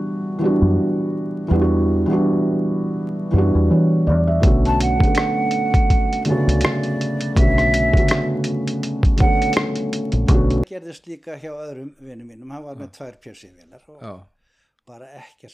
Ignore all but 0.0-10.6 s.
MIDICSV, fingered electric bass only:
0, 0, Header, 1, 2, 480
1, 0, Start_track
1, 0, Key_signature, 2, "minor"
1, 0, Tempo, 731707
1, 987, Time_signature, 4, 2, 24, 8
1, 6977, End_track
2, 0, Start_track
2, 0, Title_t, "Fingered electric bass"
2, 0, Program_c, 0, 33
2, 406, Note_on_c, 0, 42, 80
2, 503, Note_off_c, 0, 42, 0
2, 990, Note_on_c, 0, 40, 96
2, 1343, Note_off_c, 0, 40, 0
2, 2188, Note_on_c, 0, 42, 85
2, 2316, Note_off_c, 0, 42, 0
2, 2328, Note_on_c, 0, 40, 77
2, 2424, Note_off_c, 0, 40, 0
2, 2431, Note_on_c, 0, 52, 86
2, 2671, Note_on_c, 0, 40, 83
2, 2681, Note_off_c, 0, 52, 0
2, 2896, Note_off_c, 0, 40, 0
2, 2909, Note_on_c, 0, 35, 94
2, 3263, Note_off_c, 0, 35, 0
2, 4247, Note_on_c, 0, 37, 76
2, 4343, Note_off_c, 0, 37, 0
2, 4833, Note_on_c, 0, 35, 100
2, 5185, Note_off_c, 0, 35, 0
2, 6645, Note_on_c, 0, 34, 77
2, 6742, Note_off_c, 0, 34, 0
2, 6748, Note_on_c, 0, 35, 104
2, 6977, Note_off_c, 0, 35, 0
2, 6977, End_track
0, 0, End_of_file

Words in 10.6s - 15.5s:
gerðist líka hjá öðrum vinnum mínum, hann var með tvær pjessi-vélar og já, bara ekkert